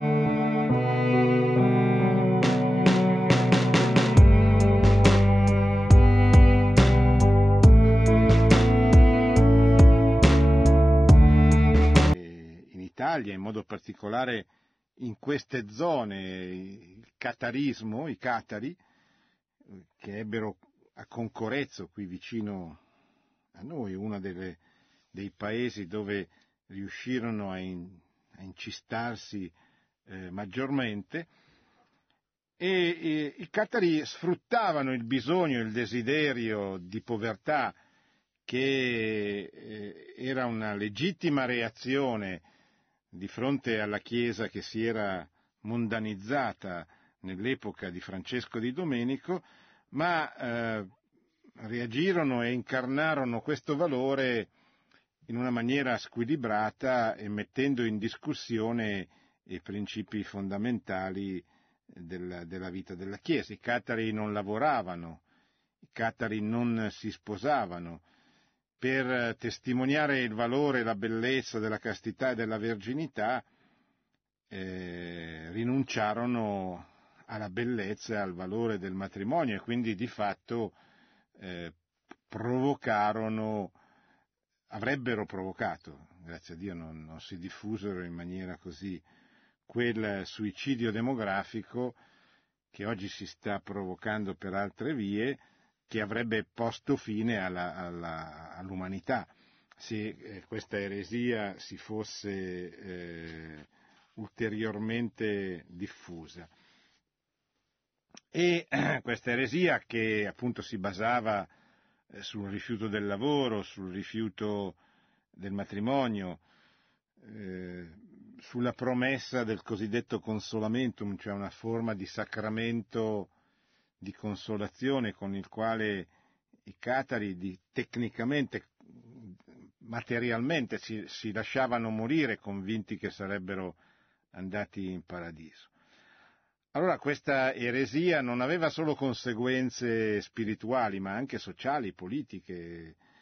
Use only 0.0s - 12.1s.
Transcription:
Already playing: grand piano D3, tonewheel organ D3 A4 F#5 C#6, cello A3
0.26 grand piano D3
0.69 grand piano B2, cello B3, tonewheel organ B5
1.13 grand piano F#4
1.56 grand piano B2, cello G3
1.99 grand piano F#3
2.22 cello F#3
2.42 grand piano B2, snare
2.86 grand piano F#3, snare
3.30 grand piano B2, snare
3.52 snare
3.74 grand piano F#3, cello A3, snare
3.96 snare
4.17 fingered electric bass G1, grand piano G3, tonewheel organ B4 G5, kick, closed hi-hat
4.60 grand piano G3, closed hi-hat
4.82 fingered electric bass G1, snare
5.04 grand piano G3, cello G3, snare, closed hi-hat
5.47 grand piano G3, closed hi-hat
5.90 fingered electric bass G1, grand piano G3, cello B3, kick, closed hi-hat
6.33 grand piano G3, kick, closed hi-hat
6.77 fingered electric bass B1, grand piano G3, cello B3, snare, closed hi-hat
7.20 fingered electric bass G1, grand piano G3, closed hi-hat
7.62 fingered electric bass A1, grand piano A3, cello A3, tonewheel organ C#4 A4 E5 C#6, kick, closed hi-hat
8.06 grand piano E4, closed hi-hat
8.29 fingered electric bass A1, snare
8.50 grand piano A3, cello B3, snare, closed hi-hat
8.93 grand piano E4, kick, closed hi-hat
9.36 fingered electric bass A1, grand piano A3, cello C#4, closed hi-hat
9.79 grand piano E4, kick, closed hi-hat
10.22 fingered electric bass C#2, grand piano A3, cello C#4, snare, closed hi-hat
10.65 fingered electric bass C#2, grand piano E4, closed hi-hat
11.09 fingered electric bass D2, grand piano D3, cello A3, tonewheel organ D4 F#5 C#6, kick, closed hi-hat
11.52 grand piano D3, closed hi-hat
11.73 fingered electric bass D2, snare
11.95 grand piano D3, cello F#3, snare, closed hi-hat

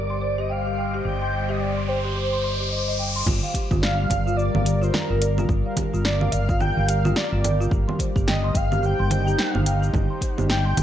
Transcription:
Already playing: fretless electric bass G1, analog synth pad G3 G4 C5 F5, soft synth lead D5, synth texture D6, riser
0.10 marimba C6
0.21 marimba C5
0.36 marimba G4, analog synth pad D#5, soft synth lead D#5
0.50 soft synth lead F5, marimba G5
0.67 marimba G4
0.78 marimba G5
0.94 marimba G4
1.05 fretless electric bass G1, marimba G4, soft synth lead G5
1.22 marimba C6
1.33 marimba C5
1.49 marimba G4, soft synth lead D#5
1.60 soft synth lead D5, marimba G5
1.77 marimba C6
1.88 soft synth lead C5, marimba G5
2.05 marimba G4
2.16 marimba G4
2.33 marimba C6
2.44 marimba C6
2.60 marimba G4
2.71 marimba D#5
2.88 marimba D#5
2.99 marimba G5
3.16 marimba C6
3.26 fretless electric bass G1, marimba F4, kick, crash, low conga, shaker
3.43 marimba F5
3.53 analog synth pad G4, marimba G4, kick, closed hi-hat, shaker
3.71 fretless electric bass G1, marimba F4, kick, low conga, shaker
3.82 marimba D5, soft synth lead F5, snare, shaker
3.92 analog synth pad A#4
3.99 marimba F5
4.10 fretless electric bass G1, marimba D5, kick, closed hi-hat, low conga, shaker
4.27 marimba F4, shaker
4.36 marimba F4, soft synth lead D5, shaker
4.54 fretless electric bass G1, marimba F5, low conga
4.65 marimba G4, closed hi-hat, shaker
4.75 soft synth lead D5, analog synth pad F5
4.82 marimba F4, soft synth lead C5, shaker
4.93 soft synth lead A#4, marimba D5, snare, low conga, shaker
5.10 fretless electric bass G1, marimba F4
5.21 marimba D5, closed hi-hat, shaker
5.38 marimba F4, low conga, shaker
5.49 fretless electric bass G1, marimba F4, kick, shaker
5.66 marimba F5
5.77 marimba G4, kick, closed hi-hat, low conga, shaker
5.94 fretless electric bass G1, marimba F4, shaker
6.05 marimba D5, soft synth lead D5, snare, shaker
6.21 marimba F5, low conga
6.32 fretless electric bass G1, marimba D5, soft synth lead F5, closed hi-hat, shaker
6.49 marimba F4, kick, shaker
6.60 marimba F4, soft synth lead G5, low conga, shaker
6.77 fretless electric bass G1, marimba F5
6.88 marimba G4, soft synth lead F5, closed hi-hat, shaker
7.05 marimba F4, low conga, shaker
7.16 marimba D5, soft synth lead D5, snare, shaker
7.32 fretless electric bass G1, marimba F4
7.44 marimba D5, closed hi-hat, low conga, shaker
7.60 marimba F4, shaker
7.71 fretless electric bass G1, marimba G4, kick, shaker
7.88 marimba C6, low conga
7.99 marimba C5, kick, closed hi-hat, shaker
8.16 fretless electric bass G1, marimba G4, kick, shaker
8.27 analog synth pad C5, soft synth lead D#5, marimba G5, snare, low conga, shaker
8.44 marimba C6
8.55 fretless electric bass G1, soft synth lead F5, marimba G5, kick, closed hi-hat, shaker
8.71 analog synth pad D#4, marimba G4, low conga, shaker
8.83 marimba G4, soft synth lead G5, shaker
8.99 fretless electric bass G1, marimba C6
9.10 marimba C5, closed hi-hat, low conga, shaker
9.27 marimba G4, shaker
9.38 soft synth lead F5, marimba G5, snare, shaker
9.55 fretless electric bass G1, marimba G4, low conga
9.66 marimba G5, closed hi-hat, shaker
9.82 marimba G4, shaker
9.94 fretless electric bass G1, marimba G4, kick, low conga, shaker
10.10 marimba C6
10.21 marimba C5, kick, closed hi-hat, shaker
10.38 fretless electric bass G1, marimba G4, low conga, shaker
10.49 marimba G5, soft synth lead G5, snare, shaker
10.65 marimba C6
10.77 fretless electric bass G1, marimba G5, closed hi-hat, low conga, shaker

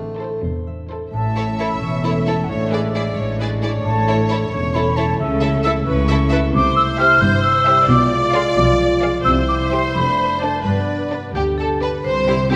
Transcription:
Already playing: double bass section A1, cello section A2, harp A2 C4, bassoon A3
0.19 viola section E4, violin section A4 C5, harp A4
0.42 double bass section E1, cello section E2, harp C5
0.67 harp E5
0.89 viola section E4, harp A4, violin section A4 C5
1.12 double bass section A1, cello section A2, harp A2, french horn section A3 C#4, viola section E5, flute A5
1.36 violin section E4 A4 C#5, harp A4
1.59 harp E4, violin section E4 A4 C#5, flute B5
1.81 double bass section E1, cello section E2, harp E3, flute C#6
2.03 violin section E4 A4 C#5, harp A4, flute B5
2.26 harp E4, violin section E4 A4 C#5, flute A5
2.44 flute F#5
2.49 double bass section A1, harp A2, cello section A2, french horn section G#3 D4, viola section C#5, flute E5
2.72 violin section E4 G#4 D5, harp G#4, viola section B4
2.94 violin section E4 G#4 D5, harp E4, viola section D5
3.16 double bass section A1, cello section A2, harp E3, viola section C#5
3.39 violin section E4 G#4 D5, harp G#4, viola section B4
3.62 violin section E4 G#4 D5, harp E4, viola section C#5
3.84 double bass section A1, cello section A2, harp A2, french horn section A3, flute A5
4.07 violin section E4 A4 C#5, harp A4
4.28 harp E4, violin section E4 A4 C#5, flute B5
4.52 double bass section E1, cello section E2, harp E3, french horn section C#4, flute C#6
4.74 violin section E4 A4 C#5, harp A4, flute B5
4.96 harp E4, violin section E4 A4 C#5, flute A5
5.19 double bass section C#2, cello section C#3, harp C#3, french horn section E4, viola section A4, flute E5
5.41 violin section E4 A4 E5, harp A4
5.63 harp E4, violin section E4 A4 E5, flute E6
5.86 double bass section C#2, cello section C#3, harp C#4, viola section B4, flute C#6
6.09 violin section E4 A4 E5, viola section A4, harp A4
6.29 harp E4, violin section E4 A4 E5, viola section B4
6.53 double bass section C2, cello section C3, harp C3, viola section C5, flute D6
6.76 harp C5, flute E6
6.99 harp E4, violin section G4 C5 E5, flute F6
7.21 double bass section G1, cello section G2, french horn section G3, harp C4, flute G6
7.43 harp C5, flute E6
7.67 harp E4, violin section G4 C5 E5
7.88 double bass section B1, cello section B2, harp B2, french horn section G#3 F4, viola section D5, flute D6
8.12 harp D5
8.34 harp F4, violin section G#4 D5 F5, flute C6
8.56 double bass section B1, cello section B2, harp F3, flute D6
8.79 harp D5
9.02 harp F4, violin section G#4 D5 F5
9.24 double bass section C2, harp C3, cello section C3, french horn section G3 E4, viola section C5, flute E6
9.48 harp G3, flute D6
9.71 harp E4 C5, violin section G4 C5 E5, flute C6
9.94 double bass section F1, cello section F2, harp F2, french horn section A3 D4, flute B5
10.18 harp A3
10.41 harp D4 D5, violin section D4 A4 D5, flute A5
10.64 double bass section G1, cello section G2, harp G2, french horn section B3 D4, viola section B4, flute D5
10.89 harp D5
11.12 violin section D4 B4 D5, harp D4
11.35 double bass section D2, cello section D2, harp D3, viola section G4, marimba G4, violin section G4, flute G5
11.58 marimba A4, viola section A4, violin section A4, harp D5, flute A5
11.81 violin section D4 B4 D5, harp D4, viola section B4, marimba B4, flute B5
12.04 double bass section C2, cello section C2, harp C3, marimba C5, violin section C5, flute C6
12.27 french horn section G3 E4, harp G3, viola section G3 C4, violin section E4 G4
12.50 viola section G3 C4, french horn section G3 E4, harp E4, violin section E4 G4, marimba G4, flute G5

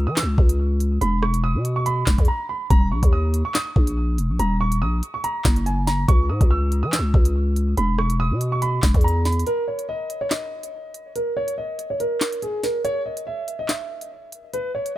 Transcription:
0.07 808-style bass E3, grand piano D#6
0.16 grand piano E6, snare, clap, closed hi-hat
0.23 808-style bass C#2
0.38 808-style bass C#2, kick
0.49 closed hi-hat
0.80 closed hi-hat
1.01 808-style bass E1, grand piano B5, closed hi-hat
1.22 grand piano C#6, cross-stick
1.34 closed hi-hat
1.44 grand piano D#6
1.55 808-style bass B2
1.65 closed hi-hat
1.76 grand piano C#6
1.86 grand piano B5, closed hi-hat
2.07 808-style bass E1, kick, snare, clap
2.18 808-style bass E2, kick, closed hi-hat
2.25 grand piano A#5, closed hi-hat
2.49 grand piano B5
2.70 808-style bass D#1, grand piano A#5, kick, closed hi-hat
2.92 808-style bass A#1, grand piano C#6
3.03 808-style bass D#2, kick, closed hi-hat
3.13 grand piano D#6
3.34 closed hi-hat
3.45 grand piano C#6
3.54 grand piano D#6, snare, clap, closed hi-hat
3.76 808-style bass A#1, kick
3.87 closed hi-hat
4.18 808-style bass E1, closed hi-hat
4.29 808-style bass A#1
4.39 808-style bass D#1, grand piano A#5, closed hi-hat
4.61 grand piano C#6
4.72 closed hi-hat
4.82 808-style bass A#1, grand piano D#6
5.03 closed hi-hat
5.14 grand piano C#6
5.24 grand piano A#5, closed hi-hat
5.44 808-style bass F#1, kick, snare, clap
5.56 closed hi-hat
5.66 grand piano G#5, closed hi-hat
5.87 grand piano A#5, snare, closed hi-hat
6.08 808-style bass C#2, grand piano C#6, kick, closed hi-hat
6.29 808-style bass G#2, grand piano D#6
6.41 808-style bass C#2, kick, closed hi-hat
6.51 grand piano E6
6.72 closed hi-hat
6.83 808-style bass E3, grand piano D#6
6.92 grand piano E6, snare, clap, closed hi-hat
6.99 808-style bass C#2
7.14 808-style bass C#2, kick
7.25 closed hi-hat
7.56 closed hi-hat
7.77 808-style bass E1, grand piano B5, closed hi-hat
7.98 grand piano C#6, cross-stick
8.10 closed hi-hat
8.20 grand piano D#6
8.31 808-style bass B2
8.41 closed hi-hat
8.52 grand piano C#6
8.62 grand piano B5, closed hi-hat
8.83 808-style bass E1, kick, snare, clap
8.94 808-style bass E2, kick, closed hi-hat
9.01 grand piano A#5, closed hi-hat
9.08 closed hi-hat
9.25 grand piano B5, snare, closed hi-hat
9.32 closed hi-hat
9.39 closed hi-hat
9.47 grand piano A#4, closed hi-hat
9.68 grand piano C#5
9.79 closed hi-hat
9.89 grand piano D#5
10.10 closed hi-hat
10.21 grand piano C#5
10.30 grand piano D#5, snare, clap, closed hi-hat
10.63 closed hi-hat
10.94 closed hi-hat
11.16 grand piano A#4, closed hi-hat
11.37 grand piano C#5
11.48 closed hi-hat
11.58 grand piano D#5
11.79 closed hi-hat
11.90 grand piano C#5
12.00 grand piano A#4, closed hi-hat
12.21 snare, clap
12.32 closed hi-hat
12.42 grand piano G#4, closed hi-hat
12.63 grand piano A#4, snare, closed hi-hat
12.85 grand piano C#5, closed hi-hat
13.06 grand piano D#5
13.17 closed hi-hat
13.27 grand piano E5
13.48 closed hi-hat
13.59 grand piano D#5
13.68 grand piano E5, snare, clap, closed hi-hat
14.01 closed hi-hat
14.32 closed hi-hat
14.53 grand piano B4, closed hi-hat
14.75 grand piano C#5
14.86 closed hi-hat

